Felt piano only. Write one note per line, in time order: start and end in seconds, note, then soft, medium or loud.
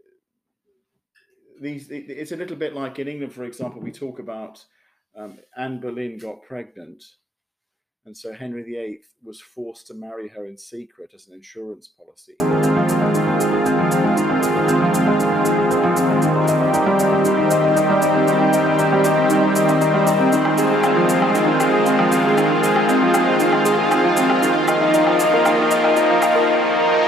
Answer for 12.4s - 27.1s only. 12.40 12.63 C4 medium
12.40 12.51 G#4 medium
12.51 12.58 G#4 medium
12.63 12.76 C4 medium
12.76 12.89 F3 medium
12.89 13.01 C4 medium
13.01 13.14 G#3 medium
13.14 13.22 D#3 medium
13.27 13.39 C4 medium
13.40 13.52 G#4 medium
13.53 13.61 G#4 medium
13.66 13.78 C4 medium
13.79 13.91 F3 medium
13.92 14.04 C4 medium
14.04 14.17 G#3 medium
14.17 14.24 D#3 medium
14.30 14.42 C4 medium
14.43 14.54 G#4 medium
14.56 14.63 G#4 medium
14.68 14.81 C4 medium
14.81 14.93 F3 medium
14.94 15.06 C4 medium
15.06 15.19 G#3 medium
15.19 15.27 D#3 medium
15.32 15.45 C4 medium
15.45 15.57 G#4 medium
15.58 15.66 G#4 medium
15.71 15.83 C4 medium
15.83 15.96 F3 medium
15.97 16.09 C4 medium
16.10 16.22 G#3 medium
16.23 16.30 D#3 medium
16.35 16.48 D#4 medium
16.48 16.60 D#5 medium
16.61 16.68 D#5 medium
16.74 16.86 D#4 medium
16.86 16.99 G3 medium
17.00 17.12 D#4 medium
17.12 17.24 C4 medium
17.25 17.33 D#3 medium
17.38 17.50 D#4 medium
17.51 17.62 D#5 medium
17.64 17.71 D#5 medium
17.76 17.89 D#4 medium
17.90 18.02 G3 medium
18.02 18.14 D#4 medium
18.15 18.27 C4 medium
18.28 18.35 D#3 medium
18.41 18.53 D#4 medium
18.54 18.65 D#5 medium
18.66 18.73 D#5 medium
18.79 18.91 D#4 medium
18.92 19.04 G3 medium
19.05 19.17 D#4 medium
19.17 19.29 C4 medium
19.30 19.38 D#3 medium
19.43 19.55 D#4 medium
19.56 19.67 D#5 medium
19.68 19.76 D#5 medium
19.81 19.94 D#4 medium
19.94 20.06 G3 medium
20.07 20.19 D#4 medium
20.19 20.32 C4 medium
20.32 20.40 D#3 medium
20.45 20.58 D#3 medium
20.58 20.70 G#4 medium
20.71 20.78 G#4 medium
20.84 20.96 C4 medium
20.97 21.09 F3 medium
21.10 21.22 C4 medium
21.22 21.35 G#3 medium
21.35 21.42 D#3 medium
21.48 21.60 D#3 medium
21.61 21.72 G#4 medium
21.73 21.81 G#4 medium
21.86 21.99 C4 medium
21.99 22.11 F3 medium
22.12 22.24 C4 medium
22.25 22.37 G#3 medium
22.37 22.45 D#3 medium
22.50 22.63 D#3 medium
22.63 22.74 G#4 medium
22.76 22.83 G#4 medium
22.88 23.01 C4 medium
23.01 23.14 F3 medium
23.14 23.27 C4 medium
23.27 23.40 G#3 medium
23.40 23.47 D#3 medium
23.52 23.65 D#3 medium
23.65 23.77 G#4 medium
23.78 23.86 G#4 medium
23.92 24.04 C4 medium
24.04 24.17 F3 medium
24.17 24.29 C4 medium
24.29 24.42 G#3 medium
24.42 24.50 D#3 medium
24.55 24.68 D#3 medium
24.68 24.80 D#5 medium
24.82 24.89 D#5 medium
24.94 25.06 D#4 medium
25.07 25.19 F3 medium
25.20 25.32 D#4 medium
25.33 25.45 A#3 medium
25.46 25.53 D#3 medium
25.59 25.71 D#3 medium
25.71 25.82 D#5 medium
25.84 25.91 D#5 medium
25.97 26.09 D#4 medium
26.10 26.22 F3 loud
26.22 26.34 D#4 medium
26.35 26.47 A#3 medium